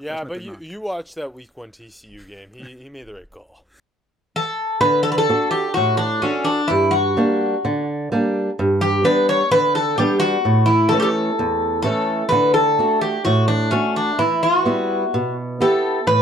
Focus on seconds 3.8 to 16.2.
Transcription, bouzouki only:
4.36 4.80 A4 medium
4.81 5.03 B4 medium
5.03 5.11 A4 medium
5.12 5.18 B4 medium
5.18 5.50 A4 medium
5.51 5.73 G4 medium
5.74 5.97 F#4 medium
5.97 6.20 D4 medium
6.22 6.47 C#4 medium
6.45 6.67 D4 medium
6.68 6.93 E4 medium
6.91 7.82 F#4 medium
8.81 9.03 G4 medium
9.05 9.26 B4 medium
9.29 9.51 C#5 medium
9.52 9.75 B4 loud
9.75 9.97 A4 medium
9.98 10.19 G4 medium
10.20 10.64 F#4 medium
10.66 10.91 E4 medium
10.89 10.97 A4 medium
11.00 11.06 G4 medium
11.00 11.80 A4 medium
11.82 12.27 A4 medium
12.29 12.52 B4 medium
12.54 12.98 A4 medium
13.01 13.24 G4 medium
13.25 13.48 F#4 medium
13.48 13.70 D4 medium
13.71 13.94 C#4 medium
13.96 14.18 D4 medium
14.19 14.41 E4 medium
14.43 15.33 F#4 medium
15.62 16.07 A4 medium
16.07 16.22 B4 medium

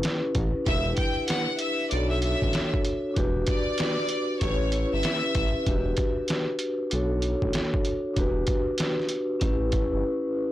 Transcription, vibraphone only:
0.00 0.68 C#4 medium
0.00 0.66 E4 medium
0.00 0.68 G4 medium
0.00 0.69 B4 medium
0.65 1.56 D4 medium
0.65 1.57 E4 medium
0.65 1.58 G4 medium
0.69 1.58 B4 medium
1.90 2.17 D4 medium
1.90 2.18 F#4 medium
1.90 2.19 A4 medium
1.95 2.20 C#5 medium
2.21 2.90 D4 medium
2.21 2.91 F#4 medium
2.21 2.91 A4 medium
2.25 2.92 C#5 medium
3.14 4.06 D4 medium
3.14 4.07 F#4 medium
3.14 4.07 G4 medium
3.19 4.08 B4 loud
4.40 4.67 C#4 medium
4.40 4.68 E4 medium
4.40 4.69 G4 medium
4.45 4.70 B4 medium
4.70 5.40 C#4 medium
4.70 5.40 E4 medium
4.70 5.41 G4 medium
4.75 5.42 B4 medium
5.65 6.56 D4 medium
5.65 6.57 F#4 medium
5.65 6.58 G4 medium
5.70 6.58 B4 medium
6.90 7.17 D4 medium
6.90 7.18 F#4 medium
6.90 7.19 A4 medium
6.95 7.20 C#5 medium
7.21 7.90 D4 medium
7.21 7.91 F#4 medium
7.21 7.91 A4 medium
7.26 7.92 C#5 medium
8.14 9.06 D4 medium
8.14 9.07 F#4 medium
8.14 9.07 G4 medium
8.19 9.08 B4 loud
9.40 9.67 C#4 medium
9.40 9.68 E4 medium
9.40 9.69 G4 medium
9.45 9.70 B4 medium
9.71 10.40 C#4 medium
9.71 10.41 E4 medium
9.71 10.41 G4 medium
9.75 10.42 B4 medium

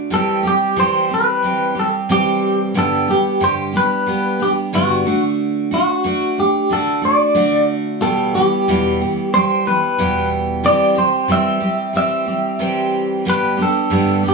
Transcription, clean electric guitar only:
0.14 0.43 A4 medium
0.47 0.79 G4 medium
0.80 1.09 C5 loud
1.14 1.79 B4 loud
1.79 1.88 A4 medium
2.12 2.58 G4 medium
2.79 3.10 A4 medium
3.11 3.43 G4 medium
3.44 3.52 C5 loud
3.77 4.43 B4 medium
4.42 4.51 G4 medium
4.75 5.21 F#4 medium
5.74 6.39 F#4 medium
6.40 6.72 G4 medium
6.73 7.05 A4 medium
7.05 7.65 D5 medium
8.02 8.35 A4 medium
8.35 9.29 G4 medium
9.34 9.64 C5 loud
9.67 10.28 B4 medium
10.66 10.98 D5 loud
10.98 11.31 C5 medium
11.32 11.92 E5 loud
11.97 12.91 E5 medium
13.30 13.59 B4 loud
13.62 14.22 A4 loud
14.29 14.34 G4 medium

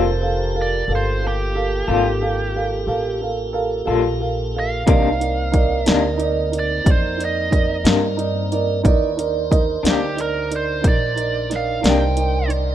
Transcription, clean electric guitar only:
0.00 0.10 G3 medium
0.00 0.10 A#3 medium
1.88 2.09 G3 soft
1.88 2.09 A#3 medium
1.88 2.09 F4 medium
1.88 2.08 A4 medium
3.87 4.08 G3 medium
3.87 4.08 A#3 medium
3.87 4.08 F4 medium
3.87 4.07 A4 medium
4.87 5.07 C3 medium
4.87 5.07 D#3 medium
4.87 5.08 A#3 medium
4.87 5.08 D4 medium
5.86 6.07 C3 medium
5.86 6.07 D#3 medium
5.86 6.07 A#3 medium
5.86 6.07 D4 medium
7.85 8.06 C3 soft
7.85 8.06 D#3 medium
7.85 8.05 A#3 medium
7.85 8.05 D4 medium
9.83 10.04 C3 medium
9.83 10.04 D#3 medium
9.83 10.04 A#3 soft
9.83 10.04 D4 medium
11.83 12.04 C3 soft
11.83 12.04 D#3 medium
11.83 12.04 A#3 medium
11.83 12.03 D4 medium

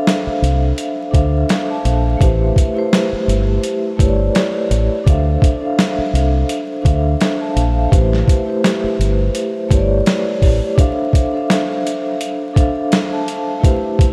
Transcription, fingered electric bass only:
0.27 muted fingered electric bass stroke soft
0.42 0.72 C2 medium
1.14 1.43 D2 medium
1.85 2.14 A#1 medium
2.21 2.50 A1 loud
3.12 muted fingered electric bass stroke soft
3.28 3.57 G1 medium
3.99 4.29 G1 medium
4.71 4.87 A1 medium
5.06 5.36 D2 loud
5.98 muted fingered electric bass stroke soft
6.13 6.43 C2 medium
6.85 7.14 D2 medium
7.56 7.86 A#1 loud
7.92 8.21 A1 loud
8.84 muted fingered electric bass stroke soft
8.99 9.29 G1 medium
9.71 10.00 G1 medium
10.42 10.59 A1 medium

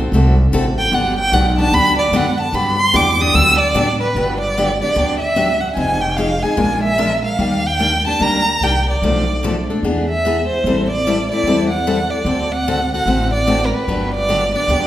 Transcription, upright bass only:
0.00 0.11 B1 medium
0.12 0.51 C2 loud
0.52 0.91 A1 medium
0.92 1.31 G1 medium
1.32 1.71 B1 loud
1.71 2.11 D2 medium
2.11 2.52 F#2 medium
2.53 2.93 G2 loud
2.94 3.34 E2 loud
3.34 3.74 D2 loud
3.75 4.14 A2 medium
4.15 4.80 G1 medium
4.96 5.61 D2 medium
5.77 6.42 F1 medium
6.57 7.23 A#1 medium
7.38 8.04 D#2 medium
8.20 8.55 D2 medium
8.61 8.95 C2 medium
9.02 9.67 B1 medium
9.83 10.48 E2 medium
10.64 11.29 A1 medium
11.43 12.09 E2 medium
12.24 12.90 D2 medium
13.05 13.71 A1 medium
13.88 14.53 G1 medium
14.68 14.87 D2 medium

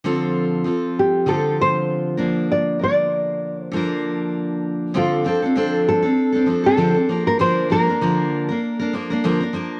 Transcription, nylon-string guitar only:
0.99 1.29 G4 medium
1.29 1.59 A4 medium
1.62 2.51 C5 medium
2.52 2.82 D5 medium
2.83 3.63 D5 medium
3.63 4.01 C5 medium
4.97 5.91 F4 medium
5.89 6.65 A4 medium
6.66 7.23 A4 medium
7.27 7.41 A#4 medium
7.41 7.71 C5 medium
7.72 8.60 A#4 medium

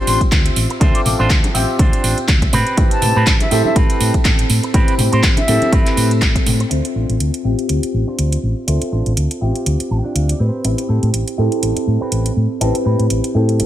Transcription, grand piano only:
0.00 0.78 C4 medium
0.00 0.79 F4 medium
0.00 0.79 G4 loud
0.00 0.78 E5 medium
0.80 1.52 C4 medium
0.80 1.52 F4 medium
0.80 1.53 A4 medium
0.80 1.52 E5 medium
1.54 2.52 C4 loud
1.54 2.52 F4 medium
1.54 2.52 G4 loud
1.54 2.52 E5 medium
2.77 3.48 C4 medium
2.77 3.49 E4 medium
2.77 3.49 G4 medium
2.77 3.49 B4 medium
3.51 4.71 C4 loud
3.51 4.72 E4 medium
3.51 4.72 G4 medium
3.51 4.72 A4 loud
4.74 5.45 C4 medium
4.74 5.45 E4 medium
4.74 5.46 G4 medium
4.74 5.46 B5 medium
5.47 6.68 C4 loud
5.47 6.68 E4 medium
5.47 6.69 G4 medium
5.47 6.69 A4 loud
6.70 7.42 C4 medium
6.70 7.42 F4 medium
6.70 7.43 A4 medium
6.70 7.42 E5 medium
7.44 8.65 C4 medium
7.44 8.65 F4 medium
7.44 8.66 G4 loud
7.44 8.65 E5 medium
8.67 9.39 C4 medium
8.67 9.39 F4 medium
8.67 9.39 A4 medium
8.67 9.39 E5 medium
9.41 10.38 C4 medium
9.41 10.39 F4 medium
9.41 10.39 G4 loud
9.41 10.39 E5 medium
10.64 11.35 C4 medium
10.64 11.36 E4 medium
10.64 11.36 G4 medium
10.64 11.36 B5 medium
11.37 12.58 C4 medium
11.37 12.58 E4 medium
11.37 12.59 G4 medium
11.37 12.59 A4 loud
12.60 13.32 C4 medium
12.60 13.32 E4 medium
12.60 13.33 G4 medium
12.60 13.33 B4 medium
13.34 13.66 C4 medium
13.34 13.66 E4 medium
13.34 13.66 G4 medium
13.34 13.66 A4 loud

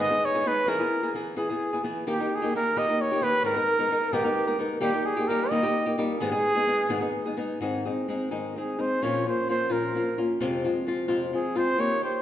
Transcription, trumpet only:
0.00 0.27 D#5 loud
0.25 0.49 C#5 medium
0.47 0.70 B4 loud
0.69 1.12 A#4 medium
1.38 1.88 G#4 medium
2.09 2.36 G4 medium
2.35 2.56 G#4 medium
2.56 2.80 A#4 loud
2.78 3.03 D#5 loud
3.01 3.25 C#5 medium
3.23 3.45 B4 loud
3.46 4.15 A#4 loud
4.13 4.65 G4 medium
4.82 5.07 G4 loud
5.06 5.30 G#4 medium
5.28 5.51 A#4 loud
5.50 5.94 D#5 loud
6.19 7.11 G#4 loud
8.58 8.82 G#4 medium
8.81 9.04 C5 medium
9.03 9.27 C#5 loud
9.29 9.48 C5 medium
9.50 9.73 C5 loud
9.72 10.24 A#4 medium
11.35 11.58 G#4 medium
11.57 11.82 C5 loud
11.80 12.04 C#5 loud
12.05 12.21 C5 medium

